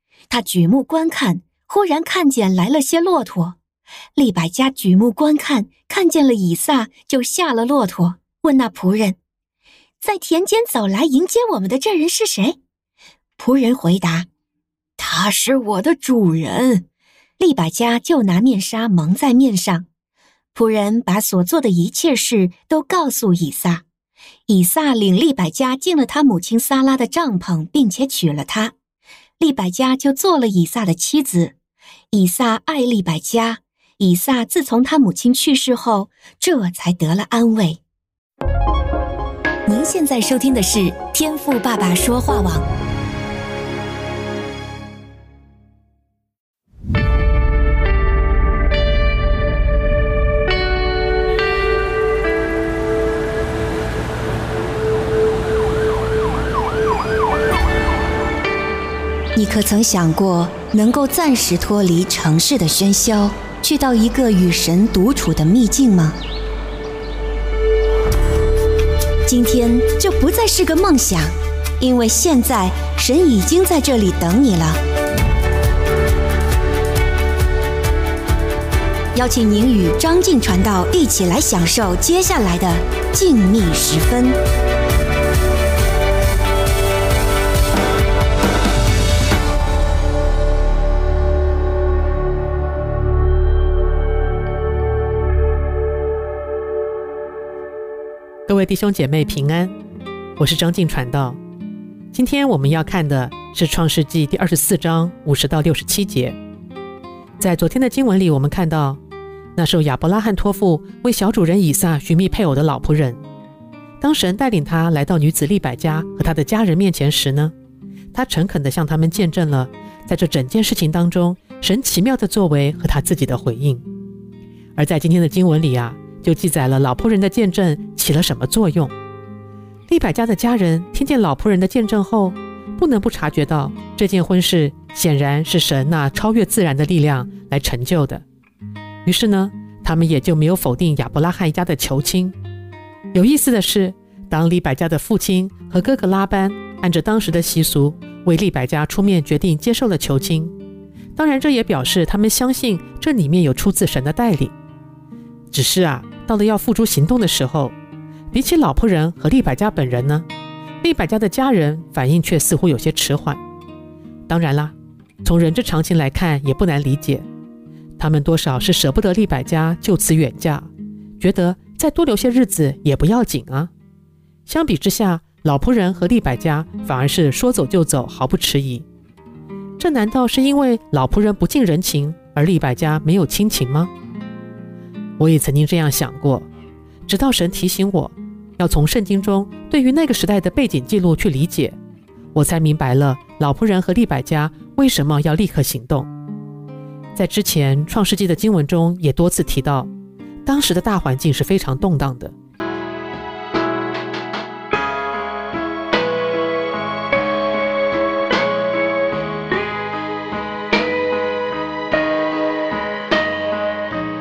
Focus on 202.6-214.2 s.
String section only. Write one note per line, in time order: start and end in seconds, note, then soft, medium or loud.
202.60 204.71 G#4 medium
202.60 204.71 E5 medium
202.60 204.71 F#5 medium
202.60 204.71 B5 medium
204.73 214.20 G#4 medium
204.73 209.49 C#5 medium
204.73 209.48 E5 medium
204.73 209.48 C#6 medium
209.52 214.20 B4 medium
209.52 211.89 D#5 medium
209.52 214.20 B5 medium
211.93 214.20 C#5 medium